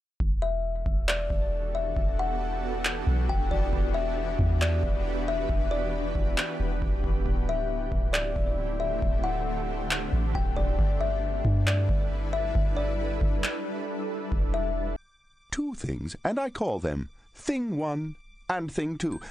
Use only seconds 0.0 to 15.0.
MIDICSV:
0, 0, Header, 1, 5, 480
1, 0, Start_track
1, 0, Key_signature, 1, "minor"
1, 0, Tempo, 441176
1, 219, Time_signature, 4, 2, 24, 8
1, 16281, End_track
2, 0, Start_track
2, 0, Title_t, "Kalimba"
2, 0, Program_c, 0, 108
2, 459, Note_on_c, 0, 76, 68
2, 687, Note_off_c, 0, 76, 0
2, 1175, Note_on_c, 0, 74, 85
2, 1854, Note_off_c, 0, 74, 0
2, 1902, Note_on_c, 0, 76, 69
2, 2128, Note_off_c, 0, 76, 0
2, 2387, Note_on_c, 0, 78, 76
2, 2611, Note_off_c, 0, 78, 0
2, 3584, Note_on_c, 0, 79, 79
2, 3810, Note_off_c, 0, 79, 0
2, 3821, Note_on_c, 0, 74, 68
2, 4048, Note_off_c, 0, 74, 0
2, 4291, Note_on_c, 0, 76, 79
2, 4523, Note_off_c, 0, 76, 0
2, 5022, Note_on_c, 0, 74, 86
2, 5697, Note_off_c, 0, 74, 0
2, 5747, Note_on_c, 0, 76, 82
2, 5971, Note_off_c, 0, 76, 0
2, 6213, Note_on_c, 0, 74, 78
2, 6444, Note_off_c, 0, 74, 0
2, 8149, Note_on_c, 0, 76, 70
2, 8372, Note_off_c, 0, 76, 0
2, 8846, Note_on_c, 0, 74, 89
2, 9529, Note_off_c, 0, 74, 0
2, 9573, Note_on_c, 0, 76, 72
2, 9804, Note_off_c, 0, 76, 0
2, 10049, Note_on_c, 0, 78, 78
2, 10282, Note_off_c, 0, 78, 0
2, 11262, Note_on_c, 0, 79, 73
2, 11488, Note_off_c, 0, 79, 0
2, 11495, Note_on_c, 0, 74, 69
2, 11725, Note_off_c, 0, 74, 0
2, 11975, Note_on_c, 0, 76, 78
2, 12205, Note_off_c, 0, 76, 0
2, 12698, Note_on_c, 0, 74, 83
2, 13375, Note_off_c, 0, 74, 0
2, 13415, Note_on_c, 0, 76, 87
2, 13645, Note_off_c, 0, 76, 0
2, 13889, Note_on_c, 0, 74, 85
2, 14122, Note_off_c, 0, 74, 0
2, 15818, Note_on_c, 0, 76, 72
2, 16046, Note_off_c, 0, 76, 0
2, 16281, End_track
3, 0, Start_track
3, 0, Title_t, "Ambient pad"
3, 0, Program_c, 1, 92
3, 217, Note_on_c, 1, 59, 76
3, 218, Note_on_c, 1, 52, 82
3, 219, Note_on_c, 1, 67, 77
3, 220, Note_on_c, 1, 62, 76
3, 220, Note_on_c, 1, 66, 77
3, 220, Note_on_c, 1, 69, 91
3, 4021, Note_off_c, 1, 69, 0
3, 4059, Note_on_c, 1, 71, 90
3, 7855, Note_off_c, 1, 52, 0
3, 7855, Note_off_c, 1, 59, 0
3, 7856, Note_off_c, 1, 62, 0
3, 7856, Note_off_c, 1, 66, 0
3, 7861, Note_off_c, 1, 71, 0
3, 7896, Note_on_c, 1, 50, 84
3, 7896, Note_on_c, 1, 57, 74
3, 7896, Note_on_c, 1, 60, 75
3, 7896, Note_on_c, 1, 64, 77
3, 9798, Note_off_c, 1, 64, 0
3, 9819, Note_on_c, 1, 62, 77
3, 11696, Note_off_c, 1, 67, 0
3, 11699, Note_off_c, 1, 50, 0
3, 11699, Note_off_c, 1, 57, 0
3, 11699, Note_off_c, 1, 60, 0
3, 11735, Note_on_c, 1, 64, 74
3, 11735, Note_on_c, 1, 69, 77
3, 11735, Note_on_c, 1, 71, 89
3, 11736, Note_on_c, 1, 55, 80
3, 15539, Note_off_c, 1, 55, 0
3, 15539, Note_off_c, 1, 64, 0
3, 15539, Note_off_c, 1, 71, 0
3, 15579, Note_on_c, 1, 52, 81
3, 15579, Note_on_c, 1, 59, 73
3, 15579, Note_on_c, 1, 66, 74
3, 15580, Note_on_c, 1, 67, 76
3, 16281, Note_off_c, 1, 52, 0
3, 16281, Note_off_c, 1, 59, 0
3, 16281, Note_off_c, 1, 62, 0
3, 16281, Note_off_c, 1, 66, 0
3, 16281, Note_off_c, 1, 67, 0
3, 16281, Note_off_c, 1, 69, 0
3, 16281, End_track
4, 0, Start_track
4, 0, Title_t, "808-style bass"
4, 0, Program_c, 2, 38
4, 219, Note_on_c, 2, 28, 109
4, 910, Note_off_c, 2, 28, 0
4, 936, Note_on_c, 2, 28, 101
4, 1398, Note_off_c, 2, 28, 0
4, 1418, Note_on_c, 2, 28, 100
4, 2110, Note_off_c, 2, 28, 0
4, 2139, Note_on_c, 2, 28, 102
4, 3295, Note_off_c, 2, 28, 0
4, 3338, Note_on_c, 2, 35, 102
4, 3569, Note_off_c, 2, 35, 0
4, 3582, Note_on_c, 2, 28, 102
4, 3811, Note_off_c, 2, 28, 0
4, 3821, Note_on_c, 2, 28, 98
4, 4051, Note_off_c, 2, 28, 0
4, 4058, Note_on_c, 2, 28, 105
4, 4750, Note_off_c, 2, 28, 0
4, 4776, Note_on_c, 2, 40, 101
4, 5238, Note_off_c, 2, 40, 0
4, 5258, Note_on_c, 2, 28, 101
4, 5949, Note_off_c, 2, 28, 0
4, 5978, Note_on_c, 2, 28, 102
4, 6670, Note_off_c, 2, 28, 0
4, 6695, Note_on_c, 2, 28, 101
4, 6928, Note_off_c, 2, 28, 0
4, 7179, Note_on_c, 2, 28, 99
4, 7409, Note_off_c, 2, 28, 0
4, 7421, Note_on_c, 2, 28, 99
4, 7651, Note_off_c, 2, 28, 0
4, 7660, Note_on_c, 2, 28, 101
4, 7890, Note_off_c, 2, 28, 0
4, 7897, Note_on_c, 2, 26, 108
4, 8589, Note_off_c, 2, 26, 0
4, 8616, Note_on_c, 2, 26, 103
4, 9078, Note_off_c, 2, 26, 0
4, 9097, Note_on_c, 2, 26, 97
4, 9789, Note_off_c, 2, 26, 0
4, 9818, Note_on_c, 2, 26, 106
4, 10975, Note_off_c, 2, 26, 0
4, 11019, Note_on_c, 2, 33, 101
4, 11249, Note_off_c, 2, 33, 0
4, 11261, Note_on_c, 2, 26, 102
4, 11491, Note_off_c, 2, 26, 0
4, 11501, Note_on_c, 2, 26, 98
4, 11730, Note_off_c, 2, 26, 0
4, 11737, Note_on_c, 2, 31, 109
4, 12429, Note_off_c, 2, 31, 0
4, 12455, Note_on_c, 2, 43, 104
4, 12918, Note_off_c, 2, 43, 0
4, 12937, Note_on_c, 2, 31, 98
4, 13629, Note_off_c, 2, 31, 0
4, 13657, Note_on_c, 2, 31, 107
4, 14349, Note_off_c, 2, 31, 0
4, 14376, Note_on_c, 2, 31, 101
4, 14608, Note_off_c, 2, 31, 0
4, 15579, Note_on_c, 2, 28, 107
4, 16270, Note_off_c, 2, 28, 0
4, 16281, End_track
5, 0, Start_track
5, 0, Title_t, "Drums"
5, 219, Note_on_c, 9, 36, 104
5, 328, Note_off_c, 9, 36, 0
5, 937, Note_on_c, 9, 36, 93
5, 1045, Note_off_c, 9, 36, 0
5, 1183, Note_on_c, 9, 39, 107
5, 1292, Note_off_c, 9, 39, 0
5, 1418, Note_on_c, 9, 36, 90
5, 1527, Note_off_c, 9, 36, 0
5, 2138, Note_on_c, 9, 36, 107
5, 2247, Note_off_c, 9, 36, 0
5, 3102, Note_on_c, 9, 39, 103
5, 3211, Note_off_c, 9, 39, 0
5, 3582, Note_on_c, 9, 36, 90
5, 3691, Note_off_c, 9, 36, 0
5, 3821, Note_on_c, 9, 36, 93
5, 3930, Note_off_c, 9, 36, 0
5, 4058, Note_on_c, 9, 36, 109
5, 4167, Note_off_c, 9, 36, 0
5, 4776, Note_on_c, 9, 36, 93
5, 4885, Note_off_c, 9, 36, 0
5, 5024, Note_on_c, 9, 39, 103
5, 5133, Note_off_c, 9, 39, 0
5, 5258, Note_on_c, 9, 36, 89
5, 5366, Note_off_c, 9, 36, 0
5, 5978, Note_on_c, 9, 36, 107
5, 6087, Note_off_c, 9, 36, 0
5, 6695, Note_on_c, 9, 36, 89
5, 6804, Note_off_c, 9, 36, 0
5, 6941, Note_on_c, 9, 39, 99
5, 7050, Note_off_c, 9, 39, 0
5, 7421, Note_on_c, 9, 36, 92
5, 7530, Note_off_c, 9, 36, 0
5, 7660, Note_on_c, 9, 36, 90
5, 7769, Note_off_c, 9, 36, 0
5, 7897, Note_on_c, 9, 36, 100
5, 8006, Note_off_c, 9, 36, 0
5, 8615, Note_on_c, 9, 36, 90
5, 8724, Note_off_c, 9, 36, 0
5, 8862, Note_on_c, 9, 39, 108
5, 8971, Note_off_c, 9, 39, 0
5, 9097, Note_on_c, 9, 36, 92
5, 9206, Note_off_c, 9, 36, 0
5, 9818, Note_on_c, 9, 36, 104
5, 9927, Note_off_c, 9, 36, 0
5, 10784, Note_on_c, 9, 39, 104
5, 10892, Note_off_c, 9, 39, 0
5, 11262, Note_on_c, 9, 36, 89
5, 11370, Note_off_c, 9, 36, 0
5, 11501, Note_on_c, 9, 36, 89
5, 11609, Note_off_c, 9, 36, 0
5, 11738, Note_on_c, 9, 36, 107
5, 11847, Note_off_c, 9, 36, 0
5, 12455, Note_on_c, 9, 36, 93
5, 12564, Note_off_c, 9, 36, 0
5, 12701, Note_on_c, 9, 39, 107
5, 12810, Note_off_c, 9, 39, 0
5, 12937, Note_on_c, 9, 36, 94
5, 13046, Note_off_c, 9, 36, 0
5, 13658, Note_on_c, 9, 36, 101
5, 13766, Note_off_c, 9, 36, 0
5, 14375, Note_on_c, 9, 36, 91
5, 14484, Note_off_c, 9, 36, 0
5, 14622, Note_on_c, 9, 39, 106
5, 14731, Note_off_c, 9, 39, 0
5, 15579, Note_on_c, 9, 36, 106
5, 15688, Note_off_c, 9, 36, 0
5, 16281, End_track
0, 0, End_of_file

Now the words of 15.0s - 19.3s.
Two things, and I call them Thing One and Thing Two.